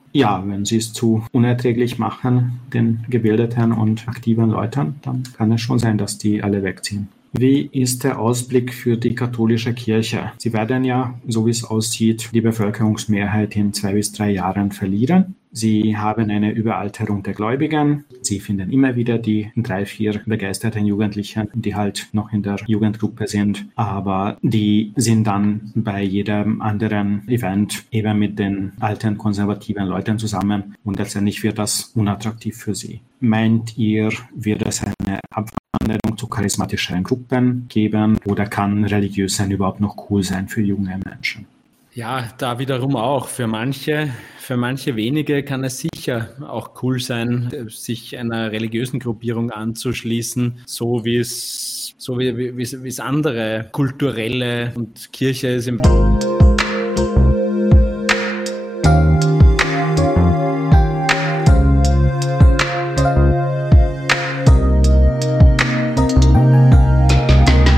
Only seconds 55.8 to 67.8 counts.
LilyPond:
<<
  \new Staff \with { instrumentName = "FM electric piano" } { \time 4/4 \key aes \major \tempo 4 = 80 << { r1 | r1 | r1 | r4. bes''8 g''16 aes''16 g''8 f''16 ees''16 ees''8 | } \\ { <aes f' bes' c''>8 r16 <aes f' bes' c''>8 r16 <aes f' bes' c''>4~ <aes f' bes' c''>16 r4 r16 | <ees des' g' f''>4 r8 <ees des' g' des''>8. r16 <ees des' g' g''>8. r16 <des des' c'' f''>8~ | <des des' c'' f''>8 r16 <des des' c'' f''>8 r16 <des des' c'' ees'' f''>4~ <des des' c'' ees'' f''>16 r8. <c c' bes' ees''>8~ | <c c' bes' ees''>4 r8 <c c' bes' ees''>8. r16 <c c' bes' f''>8. r16 <c c' bes' ees''>16 r16 | } >> }
  \new Staff \with { instrumentName = "Analog synth pad" } { \time 4/4 \key aes \major <aes f' bes' c''>1 | <ees des' f' g'>2.~ <ees des' f' g'>8 <des f' c''>8~ | <des f' c''>2.~ <des f' c''>8 <c bes ees'>8~ | <c bes ees'>1 | }
  \new Staff \with { instrumentName = "Analog synth bass" } { \clef bass \time 4/4 \key aes \major aes,,8 r4 c,16 c,16 r2 | ees,8 r4 f,16 f,16 r4. des,8~ | des,8 r4 des,16 des,16 r4. c,8~ | c,8 r4 c,16 c,16 c8 c,8. c,16 des,8 | }
  \new DrumStaff \with { instrumentName = "Drums" } \drummode { \time 4/4 <hh bd>8 hh16 bd16 <hc hh>8 hh8 r8 bd8 <hc hh>8 hh8 | hh8 hh16 bd16 <hc hh>8 hh8 r8 bd8 <hc hh>8 <hh bd>8 | hh8 hh16 bd16 <hc hh>8 hh8 r8 bd8 <hc hh>8 <hh bd>8 | hh8 hh16 bd16 \tuplet 3/2 { <hc hh>16 r16 r16 hh16 hh16 hh16 } r8 bd8 <hh sn>16 sn16 <hh sn>16 sn16 | }
>>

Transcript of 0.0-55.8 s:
ja, wenn sie es zu unerträglich machen, den gebildeten und aktiven Leuten, dann kann es schon sein, dass die alle wegziehen. Wie ist der Ausblick für die katholische Kirche? Sie werden ja, so wie es aussieht, die Bevölkerungsmehrheit in zwei bis drei Jahren verlieren. Sie haben eine Überalterung der Gläubigen. Sie finden immer wieder die drei, vier begeisterten Jugendlichen, die halt noch in der Jugendgruppe sind. Aber die sind dann bei jedem anderen Event eben mit den alten konservativen Leuten zusammen und letztendlich wird das unattraktiv für sie. Meint ihr, wird es eine Abwanderung zu charismatischeren Gruppen geben oder kann religiös sein überhaupt noch cool sein für junge Menschen? Ja, da wiederum auch. Für manche, für manche wenige kann es sicher auch cool sein, sich einer religiösen Gruppierung anzuschließen, so wie es so wie, wie, wie es andere kulturelle und Kirche ist im